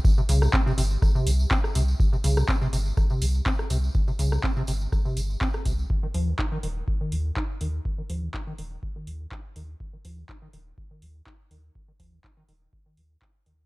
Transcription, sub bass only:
X:1
M:4/4
L:1/8
Q:"Swing 16ths" 1/4=123
K:Cphr
V:1 name="Sub bass" clef=bass
z C,, z G,,, z C,, z C,, | z C,, z G,,, z C,, z C,, | z C,, z G,,, z G,,, z C,, | z E,, z E,,, z E,, z E,, |
z E,, z E,,, z E,, z E,, | z E,, z E,,, z E,, z E,, | z E,, z E,,, z E,, z E,, |]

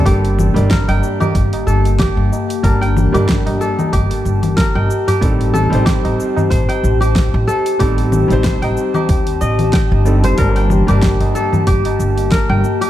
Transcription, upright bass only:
X:1
M:4/4
L:1/16
Q:"Swing 16ths" 1/4=93
K:Gm
V:1 name="Upright bass" clef=bass
G,,,3 G,,,2 G,,, z2 G,,, z G,,,3 G,,, z2 | G,,,3 G,,,2 G,,, z2 G,,, z G,,,3 G,,, z2 | A,,,3 A,,,2 A,,, z2 A,,, z A,,,3 A,,, z2 | A,,,3 A,,,2 A,,, z2 E,,2 A,,,3 G,,,3 |
G,,,3 G,,,2 G,,, z2 G,,, z G,,,3 G,,, z2 |]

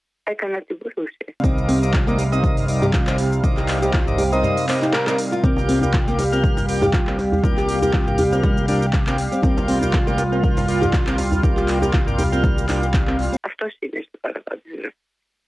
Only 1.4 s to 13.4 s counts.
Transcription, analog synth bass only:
X:1
M:4/4
L:1/8
Q:"Swing 16ths" 1/4=120
K:Gphr
V:1 name="Analog synth bass" clef=bass
C,,8 | C,,2 C,,2 z4 | C,,8 | C,,2 C,,4- C,, z |
C,,8 | C,,2 C,,4- C,, z |]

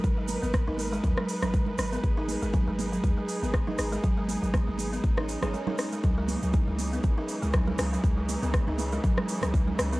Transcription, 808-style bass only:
X:1
M:4/4
L:1/16
Q:"Swing 16ths" 1/4=120
K:G#m
V:1 name="808-style bass" clef=bass
G,,,3 G,,, z G,,,3 D,, z2 G,,,3 G,,, z | G,,,3 G,,, z G,,,3 D,, z2 G,,,3 G,,, z | G,,,3 G,,, z G,,,3 G,,,3 G,,, z4 | C,,3 C,, z C,,3 G,,, z2 C,,3 C,, z |
C,,3 C,, z C,,3 G,,, z2 C,,3 C,, z |]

